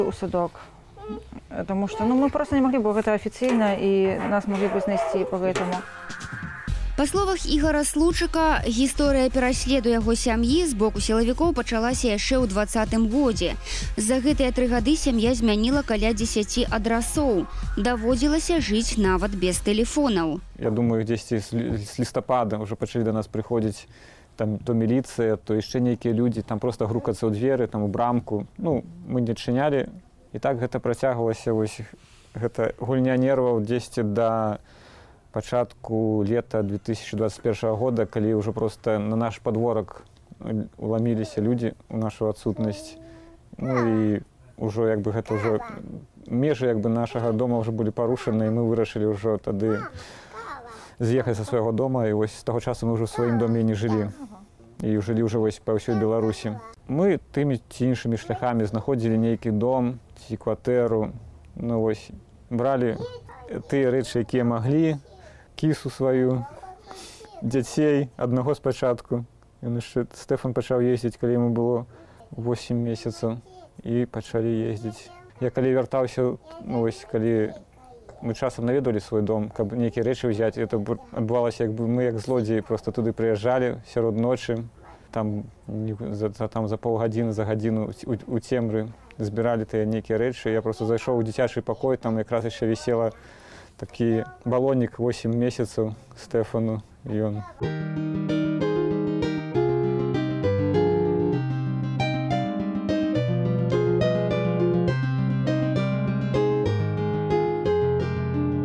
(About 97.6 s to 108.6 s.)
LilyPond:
\new Staff \with { instrumentName = "Nylon-string guitar" } { \time 6/8 \key c \minor \tempo 4. = 66 << { <g' bes'>4 <bes' d''>8 <aes' c''>4 <g' bes'>8 | <f' aes'>4 <ees' g'>8 <g' ces''>8 <f' aes'>4 | <ees' g'>4 <ees'' g''>8 <d'' f''>4 <c'' ees''>8 | <b' d''>4 <aes' c''>8 <b' ees''>8 <b' d''>4 |
<g' c''>4 <c'' ees''>8 <bes' d''>4 <aes' c''>8 | <g' bes'>4 <f' aes'>8 <aes' c''>8 <g' bes'>4 | } \\ { ees16 g16 ees'16 g16 ees'16 g16 ees'16 f'16 g16 ees'16 g16 ees'16 | c16 c'16 g16 c'8 c'16 g,16 d16 f16 d16 d'16 d16 | c16 c'16 g16 c'16 ees'16 c'16 g16 aes16 g16 c'16 ees'16 c'16 | b,16 f16 g16 f16 f'16 f16 g16 aes16 g16 f16 f'16 f16 |
c16 c'16 g16 c'16 ees'16 c'16 g16 aes16 g16 c'16 ees'16 c'16 | aes,16 ees16 aes16 ees16 c'16 ees16 f,16 c16 aes16 c16 d'16 c16 | } >> }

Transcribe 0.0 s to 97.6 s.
ў садок Таму што ну, мы просто не маглі бы гэта афіцыйна і нас маглі бы знайсці по гэтаму. Па словах ігора случыка гісторыя пераследу яго сям'і з боку сілавікоў пачалася яшчэ ў двадцатым годзе. За гэтыя тры гады сям'я змяніла каля 10 адрасоў. Даводзілася жыць нават без тэлефонаў. Я думаю, дзесьці з лістапада ўжо пачалі да нас прыходзіць там то міліцыя, то яшчэ нейкія людзі там просто грукацца ў дзверы там у брамку. Ну мы не адчынялі і так гэта працягвалася вось гэта гульня нерваў 10 да пачатку лета 2021 года калі ўжо просто на наш подворак уламіліся людзі у нашу адсутнасць. Ну і ўжо як бы гэта ўжо межы як бы нашага дома ўжо былі парушаны і мы вырашылі ўжо тады з'ехаць са свайго дома і вось з таго часу мы ўжо сваім доме не жылі. І жылі ўжо вось па ўсёй беларусі. Мы тымі ці іншымі шляхамі знаходзілі нейкі дом ці кватэру. Ну вось бралі тыя рэчы якія маглі кісу сваю дзяцей аднаго спачатку. Ён яшчэ стэфан пачаў ездзіць калі яму было 8 месяцаў і пачалі ездзіць. Я калі вяртаўся ну, вось калі мы часам наведалі свой дом каб нейкія рэчы ўзяць это адбывалася як бы мы як злодзеі просто туды прыязджалі сярод ночы там за, там за паўгадзіны за гадзіну у, у цемры збіралі тыя нейкія рэчы. Я просто зайшоў у дзіцячы пакой там якраз яшчэ вісела такі балонік 8 месяцаў стэфану ён